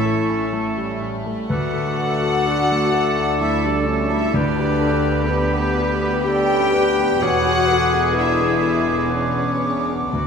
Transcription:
Already playing: A1 A2 A3 C#4 E4 A4 B4 C#5 E5 C#6
0.05 A4
0.29 C#4
0.53 A3
0.77 G3
1.02 C#4
1.26 A3
1.48 D2 D4 F#4 A4 B4 F#5 D6
1.73 A4
1.98 A4 B4
2.23 A4
2.46 D4 F#4
2.71 A3
2.94 A4
3.19 D4
3.41 A3 E4 E5
3.64 G3 D4 D5
3.86 C#4 D4 C#5
4.10 A3 E4 E5
4.34 D2 G3 B3 D4 G4 B4 D5 B5
4.58 G4
4.81 A4
5.04 G4
5.27 B3 D4 G4 B4
5.53 B3
5.78 G4
6.02 B4
6.26 D4 G4 A4 G5
6.53 C#4
6.74 D4 B4
6.99 B3
7.21 E1 E2 G#3 F#4 G#4 C#5 F#5 D6
7.47 G#4
7.67 B4
7.71 A4
7.93 G#4
8.15 D4 E4 G#4
8.19 E5
8.40 B3
8.62 A4 B4
8.90 B4
9.10 B3 C#4 D4 B4 C#5
9.39 C#4
9.58 G#4
9.63 D4
9.88 B3
10.08 D2 A3 D4 F#4
10.12 D2 D4 D5

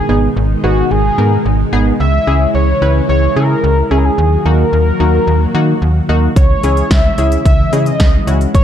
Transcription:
Already playing: B2 D#3 G#3 D#4 G#4
0.09 G#1 B3 D#4 G#4
0.36 G#1
0.64 G#1 B3 D#4 F#4 G#4
0.91 G#1 G#4
1.18 G#2 B3 D#4 A#4
1.45 G#1
1.73 G#1 B3 D#4 G#4
2.00 C#2 C#3 E3 E4 E5
2.27 C#2 C#4 E4 G#4
2.54 C#2 C#5
2.82 C#2 C#4 E4 B4
3.09 C#2 C#5
3.36 C#3 C#4 E4 G#4 A#4
3.64 C#2
3.91 C#2 C#4 E4 G#4
3.98 A#4
4.05 G#4
4.18 D#2 D#3 F#3 A#3 F#4
4.45 D#2 A#3 D#4 F#4 A#4
4.73 D#2
5.00 D#2 A#3 D#4 F#4
5.27 D#2
5.55 D#3 A#3 D#4 F#4
5.82 D#2
6.09 D#2 A#3 D#4 F#4
6.36 C#2 C#3 E3 G#3 E4 C#5, kick, closed hi-hat
6.63 C#2 C#4 E4 G#4, closed hi-hat
6.77 closed hi-hat
6.91 C#2 E5, kick, snare, closed hi-hat
7.18 C#2 C#4 E4 G#4, closed hi-hat
7.32 closed hi-hat
7.45 C#2 E5, kick, closed hi-hat
7.73 C#3 C#4 E4 G#4 D#5, closed hi-hat
7.80 E5
7.86 D#5, closed hi-hat
8.00 C#2, kick, snare, closed hi-hat
8.27 C#2 C#4 E4 F#4, closed hi-hat
8.41 closed hi-hat
8.54 G#1 B2 D#3 D#4 C#5, kick, closed hi-hat

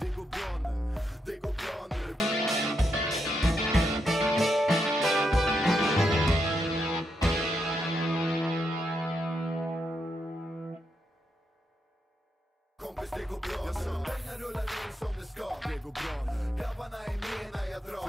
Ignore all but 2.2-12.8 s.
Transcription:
Already playing: D3 A3 D4 F4 E5
2.32 D3 A3 D4 F4
2.47 D3 A3 D4 F4, closed hi-hat
2.78 muted overdriven electric guitar stroke, kick, closed hi-hat
2.94 D3 A3 D4 F4
3.11 closed hi-hat
3.26 D3 A3 D4 F4
3.43 E3, kick, closed hi-hat
3.58 D3 A3 D4 F4
3.74 D3 E3 A3 D4 F4, kick, closed hi-hat
4.06 E3 A4 D5, closed hi-hat
4.21 D3 A3 D4 F4
4.37 A2 A4 D5, muted overdriven electric guitar stroke, closed hi-hat
4.69 D3 E3 A3 D4 F4 A4 D5, closed hi-hat
4.85 D3 A3 D4 F4
5.00 D3 A3 D4 F4 G4, closed hi-hat
5.04 B4
5.32 G4, muted overdriven electric guitar stroke, kick, closed hi-hat
5.36 B4
5.47 D3 A3 D4 F4
5.64 F3 G4, snare
5.68 B4
5.79 D3 A3 D4 F4, snare
5.96 E4 G#4, mid tom
6.11 D3 A3 D4 F4, floor tom
6.27 E2 E3 B3 E4, kick, ride
6.31 G#4
7.22 E2 E3 B3 E4 G#4, kick, ride

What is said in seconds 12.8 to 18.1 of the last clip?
Kompis, det går bra nu. Pengar rullar in som det ska. Det går bra nu. Grabbarna är med när jag drar.